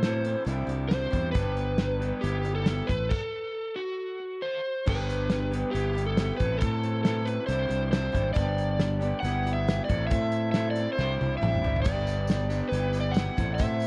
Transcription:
Already playing: A2 E3 A3 C4 E4 A4 C5
0.02 A2 E3 C4 E4 A4, snare, closed hi-hat
0.25 A3 C4 E4 A4, closed hi-hat
0.45 C2 C3 G3 C4 D4 E4 G4, closed hi-hat
0.67 C2 D4 E4 G4, closed hi-hat
0.89 G3 D4 E4 G4 C5, snare, closed hi-hat
1.10 E2 C3 G3 C4 D4 E4 G4, kick, closed hi-hat
1.32 G1 G2 D3 G3 B3 D4 G4 B4, kick, closed hi-hat
1.57 closed hi-hat
1.78 snare, closed hi-hat
2.02 G2 D3 G3 B3 D4 G4, closed hi-hat
2.21 G1 G3 B3 E4 G4, closed hi-hat
2.43 G3 B3 E4 G4, closed hi-hat
2.55 A4
2.66 G3 B3 E4 G4, snare, closed hi-hat
2.87 A1 A3 C4 E4 A4 B4, kick, closed hi-hat
3.09 A4, kick, crash
3.76 F#4
4.42 C5
4.86 G1 G2 D3 G3 B3 D4 G4 B4, kick, crash
5.10 closed hi-hat
5.30 snare, closed hi-hat
5.52 G2 D3 G3 B3 D4 G4, closed hi-hat
5.71 G1 G3 B3 E4 G4
5.75 G4, closed hi-hat
5.93 G3 B3 E4 G4
5.98 closed hi-hat
6.07 A4
6.17 G3 B3 E4 G4, snare, closed hi-hat
6.37 A1 A2 E3 A4 B4, kick, closed hi-hat
6.42 A3 C4 E4
6.58 A2 E3 A3 C4 E4 A4, closed hi-hat
6.62 A2 A4, kick
6.84 closed hi-hat
7.03 A2 E3 C4 E4 A4, snare, closed hi-hat
7.26 A3 C4 E4 A4 B4, closed hi-hat
7.46 C2 C3 G3 C4 D4 E4 G4 C5, closed hi-hat
7.69 C2 D4 E4 G4, closed hi-hat
7.92 G3 D4 E4 G4 C5, snare, closed hi-hat
8.12 G#1 C3 G3 C4 D4 E4 G4, kick, closed hi-hat
8.33 G1 G2 D3 G3 B3 D4 G4 D5, kick, closed hi-hat
8.58 closed hi-hat
8.80 snare, closed hi-hat
9.01 G2 D3 G3 B3 D4 G4, closed hi-hat
9.20 G1 G3 B3 E4 F#5
9.24 G4, closed hi-hat
9.46 G3 B3 E4 G4, closed hi-hat
9.53 E5
9.68 G3 B3 E4 G4, snare, closed hi-hat
9.84 A2 E3 D5
9.89 A1 A3 C4 E4 A4, kick, closed hi-hat
10.07 A2 E3 A3 C4 E5, closed hi-hat
10.11 E4 A4, kick
10.32 closed hi-hat
10.52 A2 E3 E5, snare, closed hi-hat
10.56 C4 E4 A4
10.70 D5
10.76 A3 C4 E4 A4, closed hi-hat
10.93 C5
10.97 C2 C3 G3 C4 D4 E4 G4, snare
11.21 C2 D4 E4 G4, high tom
11.37 G3 E5
11.41 A1 D4 E4 G4, mid tom
11.55 mid tom
11.63 G1 C3 G3 C4 D4 E4 G4, floor tom
11.76 floor tom
11.82 G2 D5, kick, closed hi-hat, tambourine, crash
11.86 G1 D3 G3 B3 D4 G4
12.07 closed hi-hat, tambourine
12.27 snare, closed hi-hat, tambourine
12.50 G2 D3 G3 B3 D4 G4, closed hi-hat, tambourine
12.69 G1 G3 B3 B4
12.73 E4 G4, closed hi-hat
12.93 G3 B3 E4 G4, closed hi-hat, tambourine
13.00 D5
13.11 F#5, tambourine
13.16 G3 B3 E4 G4, snare, closed hi-hat
13.36 A1 A2 E3 A3 C4 E4 A4, kick, closed hi-hat, tambourine
13.55 A2 E3 E5, tambourine
13.59 A2 A3 C4 E4 A4, kick, closed hi-hat
13.80 closed hi-hat, tambourine

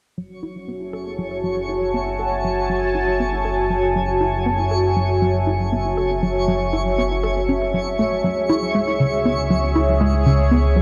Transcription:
0.17 F#1 F#3 F#4 C#5
0.26 C#5
0.43 E4
0.51 E5
0.68 B3
0.73 G#5
0.79 A5
0.93 A4
1.19 F#3
1.44 F#3
1.69 E4
1.94 B3
2.19 A4
2.44 F#3
2.70 F#3
2.95 E4
3.20 B3
3.45 A4
3.70 F#3
3.96 F#3
4.21 E4
4.46 B3
4.71 A4
4.96 F#3
5.22 F#3
5.47 E4
5.72 B3
5.97 A4
6.23 F#3
6.48 F#3
6.73 E4
6.98 B3
7.23 A4
7.49 C#4
7.74 F#3
7.99 A3
8.24 C#2 F#3 G#4
8.49 E4
8.75 G#3
9.00 C#3
9.25 B3
9.50 F#3
9.76 E4
10.01 G#3
10.26 C#3
10.51 B3
10.76 F#3

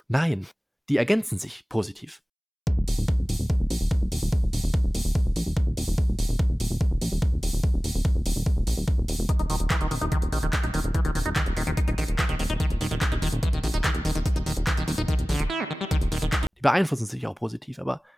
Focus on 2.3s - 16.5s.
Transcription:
2.67 kick
2.77 D#1
2.88 D#1, open hi-hat
2.98 D#1
3.08 kick
3.19 D#1
3.29 D#1, open hi-hat
3.39 D#1
3.50 kick
3.60 D#1
3.70 A#1, open hi-hat
3.81 D#1
3.91 kick
4.01 D#1
4.12 D#1, open hi-hat
4.22 D#1
4.32 kick
4.43 D#1
4.53 D#1, open hi-hat
4.63 D#1
4.74 kick
4.84 D#1
4.95 D#1, open hi-hat
5.05 D#1
5.15 kick
5.26 D#1
5.36 A#1, open hi-hat
5.46 D#1
5.57 kick
5.67 D#1
5.77 D#1, open hi-hat
5.88 D#1
5.98 kick
6.08 D#1
6.19 D#1, open hi-hat
6.29 D#1
6.39 kick
6.50 D#1
6.60 D#1, open hi-hat
6.70 D#1
6.81 kick
6.91 D#1
7.01 A#1, open hi-hat
7.12 D#1
7.22 kick
7.32 D#1
7.43 D#1, open hi-hat
7.53 D#1
7.64 kick
7.74 D#1
7.84 D#1, open hi-hat
7.95 D#1
8.05 kick
8.15 D#1
8.26 D#1, open hi-hat
8.36 D#1
8.46 kick
8.57 D#1
8.67 A#1, open hi-hat
8.77 D#1
8.88 kick
8.98 D#1
9.08 D#1, open hi-hat
9.19 E1
9.29 D#4, kick, closed hi-hat
9.39 D#1 D#4, closed hi-hat
9.50 D#1 D#3, open hi-hat
9.60 D#1, closed hi-hat
9.70 E3, kick, clap, closed hi-hat
9.81 D#1 D#3, closed hi-hat
9.91 D#1 D#3, open hi-hat
10.01 D#1 D#4, closed hi-hat
10.12 D#3, kick, closed hi-hat
10.22 D#1, closed hi-hat
10.32 A#1 D#3, open hi-hat
10.43 D#1 D#3, closed hi-hat
10.53 D#4, kick, clap, closed hi-hat
10.63 D#1 D#4, closed hi-hat
10.74 D#1 D#3, open hi-hat
10.84 D#1, closed hi-hat
10.95 E3, kick, closed hi-hat
11.05 D#1 D#3, closed hi-hat
11.15 D#1 D#3, open hi-hat
11.26 D#1 D#4, closed hi-hat
11.36 D#3, kick, clap, closed hi-hat
11.46 D#1, closed hi-hat
11.57 D#1 D#3, open hi-hat
11.67 D#1 D#3, closed hi-hat
11.77 D#4, kick, closed hi-hat
11.88 D#1 D#4, closed hi-hat
11.98 A#1 D#3, open hi-hat
12.08 D#1, closed hi-hat
12.19 E3, kick, clap, closed hi-hat
12.29 D#1 D#3, closed hi-hat
12.39 D#1 D#3, open hi-hat
12.50 D#1 D#4, closed hi-hat
12.60 D#3, kick, closed hi-hat
12.70 D#1, closed hi-hat
12.81 D#1 D#3, open hi-hat
12.91 D#1 D#3, closed hi-hat
13.01 D#4, kick, clap, closed hi-hat
13.12 D#1 D#4, closed hi-hat
13.22 D#1 D#3, open hi-hat
13.32 D#1, closed hi-hat
13.43 E3, kick, closed hi-hat
13.53 D#1 D#3, closed hi-hat
13.64 A#1 D#3, open hi-hat
13.74 D#1 D#4, closed hi-hat
13.84 D#3, kick, clap, closed hi-hat
13.95 D#1, closed hi-hat
14.05 D#1 D#3, open hi-hat
14.15 D#1 D#3, closed hi-hat
14.26 D#4, kick, closed hi-hat
14.36 D#1 D#4, closed hi-hat
14.46 D#1 D#3, open hi-hat
14.57 D#1, closed hi-hat
14.67 E3, kick, clap, closed hi-hat
14.77 D#1 D#3, closed hi-hat
14.88 D#1 D#3, open hi-hat
14.98 D#1 D#4, closed hi-hat
15.08 D#3, kick, closed hi-hat
15.19 D#1, closed hi-hat
15.29 A#1 D3, open hi-hat
15.39 D#1 D#3, closed hi-hat
15.50 E4
15.60 D#3
15.70 D#3
15.81 G3
15.91 D#3, kick, closed hi-hat
16.01 D#1, closed hi-hat
16.12 D#1 D#3, open hi-hat
16.22 D#1 D#3, closed hi-hat
16.32 D#4, kick, clap, closed hi-hat
16.43 D#1 D#4, closed hi-hat

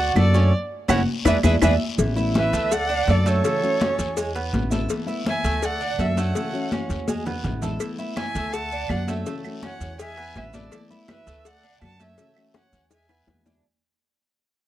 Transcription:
Already playing: D2 F#4 D5 F#5
0.15 F#2 D3 A3 D4 F#4 A4 D5, high bongo, low bongo, high conga, short guiro, claves, maracas
0.34 A3 C#4 D4 F#4, high bongo, short guiro, maracas
0.88 F#1 F#3 A3 C#4 E4 F#4 C#5 F#5, low bongo, high conga, long guiro, claves, maracas
1.25 E2 E3 G#3 B3 D4 E4 G#4 B4 E5, low bongo, high conga, long guiro, claves, maracas
1.43 E2 E3 G#3 B3 D4 E4 G#4 B4 E5, low bongo, high conga, long guiro, claves, maracas
1.61 E2 E3 G#3 B3 D4 E4 G#4 B4 E5, low bongo, high conga, long guiro, claves, maracas
1.97 A1 E3 A3 B3 E4, cowbell, high conga, maracas
2.16 A3 B3 E4, high conga, maracas
2.35 E3 A3 B3 E4 B4 E5, cowbell, high conga, short guiro, maracas
2.53 D2 A3, cowbell, short guiro, maracas
2.71 D5 F#5, muted nylon-string guitar stroke, cowbell, high conga, long guiro, maracas
2.89 D4, high conga, maracas
3.07 F#2 D3 A3 D4 F#4 A4 D5, cowbell, high conga, short guiro, maracas
3.25 A3 D4 F#4 A4 C#5, cowbell, short guiro, maracas
3.44 C#3 E3 A3 C#4 F#4, cowbell, high conga, long guiro, maracas
3.62 E3 A3 C#4 F#4, high conga, maracas
3.80 E3 A3 C#4 F#4, cowbell, high conga, short guiro, maracas
3.99 E2, cowbell, high conga, short guiro, maracas
4.17 G#3, muted nylon-string guitar stroke, cowbell, high conga, long guiro, maracas
4.35 B3, cowbell, high conga, maracas
4.53 A1 D3 G#3 B3 E4, cowbell, high conga, short guiro, maracas
4.70 D3 G#3 B3 E4 A4, cowbell, high conga, short guiro, maracas
4.89 E3 A3 B3 E4, cowbell, high conga, long guiro, maracas
5.06 A3 B3 E4, high conga, maracas
5.25 E3 A3 B3 E4 E5 G#5, cowbell, high conga, short guiro, maracas
5.44 D2 A3, cowbell, short guiro, maracas
5.62 D5 F#5, muted nylon-string guitar stroke, cowbell, high conga, long guiro, maracas
5.81 D4, high conga, maracas
5.98 F#2 D3 A3 D4 F#4 A4 E5, cowbell, high conga, short guiro, maracas
6.17 A3 D4 F#4 C#5 F#5, cowbell, high conga, short guiro, maracas
6.35 C#3 E3 A3 C#4 F#4, cowbell, high conga, long guiro, maracas
6.53 E3 A3 C#4 F#4, high conga, maracas
6.71 E3 A3 C#4 F#4, cowbell, high conga, short guiro, maracas
6.89 E2, cowbell, short guiro, maracas
7.08 G#3, muted nylon-string guitar stroke, cowbell, high conga, long guiro, maracas
7.26 B3, cowbell, low conga, maracas
7.44 A1 D3 G#3 B3 E4, cowbell, low conga, short guiro, maracas
7.62 D3 G#3 B3 E4 A4, cowbell, low conga, short guiro, maracas
7.80 E3 A3 B3 E4, cowbell, high conga, long guiro, claves, maracas
7.98 A3 B3 E4, high conga, maracas
8.16 E3 A3 B3 E4 E5 G#5, cowbell, high conga, short guiro, claves, maracas
8.35 D2 A3, cowbell, short guiro, maracas
8.53 F#5 A5, cowbell, high conga, long guiro, maracas
8.72 D4, high conga, maracas
8.89 F#2 D3 A3 D4 F#4 D5 F#5, cowbell, high conga, short guiro, claves, maracas
9.07 A3 D4 F#4 C#5 E5, cowbell, high conga, short guiro, maracas
9.26 C#3 E3 A3 C#4 F#4, cowbell, high conga, long guiro, maracas
9.44 E3 A3 C#4 F#4, high conga, claves, maracas
9.63 E3 A3 C#4 F#4 C#5 F#5, cowbell, high conga, short guiro, maracas
9.80 E2, cowbell, high conga, short guiro, maracas
9.99 G#3 E5 G#5, muted nylon-string guitar stroke, cowbell, high conga, long guiro, maracas
10.17 B3, cowbell, high conga, claves, maracas
10.35 A1 D3 G#3 B3 E4 B4 E5, cowbell, high conga, short guiro, maracas
10.53 D3 G#3 B3 E4 A4 B4 D5, cowbell, high conga, short guiro, maracas
10.72 E3 A3 B3 E4, cowbell, high conga, long guiro, claves, maracas
10.90 A3 B3 E4, high conga, maracas
11.08 E3 B3 E4 B4 E5, cowbell, high conga, short guiro, claves, maracas
11.26 D2 A3, cowbell, short guiro, maracas
11.45 D5 F#5, muted nylon-string guitar stroke, cowbell, high conga, long guiro, maracas
11.63 D4, high conga, maracas
11.81 F#2 D3 A3 D4 F#4 F#5 A5, cowbell, high conga, short guiro, claves, maracas
12.00 A3 D4 F#4 C#5 E5, cowbell, high conga, short guiro, maracas
12.17 C#3 E3 A3 C#4 F#4, cowbell, high conga, long guiro, maracas
12.36 E3 A3 C#4 F#4, high conga, claves, maracas
12.54 E3 A3 C#4 F#4 C#5 F#5, cowbell, high bongo, high conga, short guiro, maracas
12.72 E2, cowbell, high conga, short guiro, maracas
12.91 G#3 E5 G#5, muted nylon-string guitar stroke, cowbell, low bongo, high conga, long guiro, maracas
13.09 B3, cowbell, low bongo, high conga, claves, maracas
13.27 E2 D3 G#3 B3 E4, cowbell, low bongo, high conga, short guiro, maracas
13.46 D3 G#3 B3 D4 E4, cowbell, low bongo, high conga, short guiro, maracas

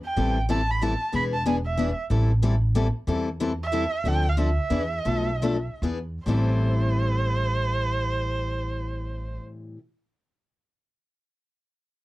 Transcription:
0.06 G5
0.16 A1 E3 G3 C4 E4 A4
0.49 E3 G3 C4 E4 A4 A5
0.70 B5
0.82 E3 G3 C4 E4 A4 A5
1.13 E1 E3 B3 D4 G#4 B5
1.34 A5
1.46 E3 B3 D4 G#4 G#5
1.67 E5
1.77 E3 B3 D4 G#4
2.10 A1 E3 G3 C4 E4 A4
2.42 E3 G3 C4 E4 A4
2.75 E3 G3 C4 E4 A4
3.07 E2 E3 G3 C4 E4 A4
3.40 E3 G3 C4 E4 A4
3.63 E5
3.72 E3 G3 C4 E4 A4
4.04 D2 D3 F3 C4 D4 A4
4.08 G5
4.29 F5
4.37 D3 F3 C4 D4 A4
4.41 E5
4.70 E2 E3 B3 D4 G#4
5.05 B1 B2 F3 A3 D4 A4
5.42 B2 F3 A3 D4 A4
5.82 E2 E3 B3 D4 G#4
6.26 A1 A2 E3 G3 C4 E4 A4 C5

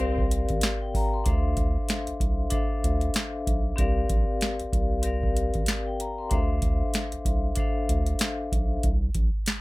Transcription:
Already playing: C2 C4 C5 F5
0.00 G4 A#4 D5 F5
0.18 kick
0.31 closed hi-hat
0.49 A1, kick, closed hi-hat
0.61 snare, closed hi-hat
0.81 G5
0.95 G5 A#5, kick, open hi-hat
1.14 C6
1.24 D2 D4 A4 C5 E5, kick, closed hi-hat
1.29 F5
1.57 kick, closed hi-hat
1.89 snare, closed hi-hat
2.07 C2, closed hi-hat
2.20 C2, kick, closed hi-hat
2.50 D4 A4 C5 E5, kick, closed hi-hat
2.55 F5
2.84 D2, kick, closed hi-hat
3.01 closed hi-hat
3.14 snare, closed hi-hat
3.47 B1, kick, closed hi-hat
3.76 C2 C4 G4 A#4 D5, kick, closed hi-hat
3.80 F5
4.09 A#1, kick, closed hi-hat
4.41 snare, closed hi-hat
4.60 C2, closed hi-hat
4.73 C2, kick, closed hi-hat
5.02 C4 G4 A#4 D5, closed hi-hat
5.07 F5
5.23 kick
5.37 closed hi-hat
5.54 A1, kick, closed hi-hat
5.66 snare, closed hi-hat
5.86 G5
6.00 G5 A#5, closed hi-hat
6.18 C6
6.30 D2 D4 A4 C5 E5, kick, closed hi-hat
6.34 F5
6.62 kick, closed hi-hat
6.94 snare, closed hi-hat
7.12 C2, closed hi-hat
7.25 C2, kick, closed hi-hat
7.55 D4 A4 C5 E5, kick, closed hi-hat
7.60 F5
7.89 D2, kick, closed hi-hat
8.06 closed hi-hat
8.19 snare, closed hi-hat
8.52 B1, kick, closed hi-hat
8.83 C2, kick, closed hi-hat
9.15 A#1, kick, closed hi-hat
9.46 snare, closed hi-hat

